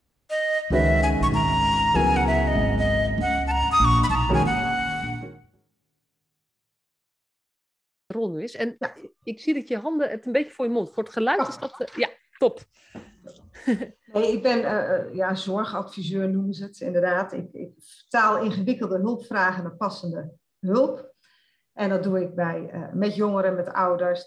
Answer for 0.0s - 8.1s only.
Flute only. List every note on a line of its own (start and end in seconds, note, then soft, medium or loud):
0.30 0.58 D#5 medium
0.73 1.01 E5 medium
1.03 1.09 G#5 medium
1.23 1.28 C#6 medium
1.34 1.97 A#5 medium
1.96 2.18 G#5 medium
2.16 2.27 F#5 medium
2.27 2.49 E5 medium
2.47 2.77 D#5 medium
2.79 3.06 D#5 medium
3.21 3.46 F#5 medium
3.47 3.53 A5 medium
3.52 3.69 A#5 medium
3.72 3.86 D#6 medium
3.85 4.01 C#6 medium
4.03 4.06 B5 medium
4.10 4.17 A5 medium
4.15 4.32 A#5 medium
4.34 4.43 G#5 medium
4.46 5.51 F#5 medium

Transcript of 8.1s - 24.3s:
rol nu is? En ja. ik zie dat je handen het een beetje voor je mond. Voor het geluid oh. is dat... ja, top. Nee, ik ben uh, ja, zorgadviseur noemen ze het inderdaad. Ik, ik vertaal ingewikkelde hulpvragen naar passende hulp. En dat doe ik bij, uh, met jongeren, met ouders.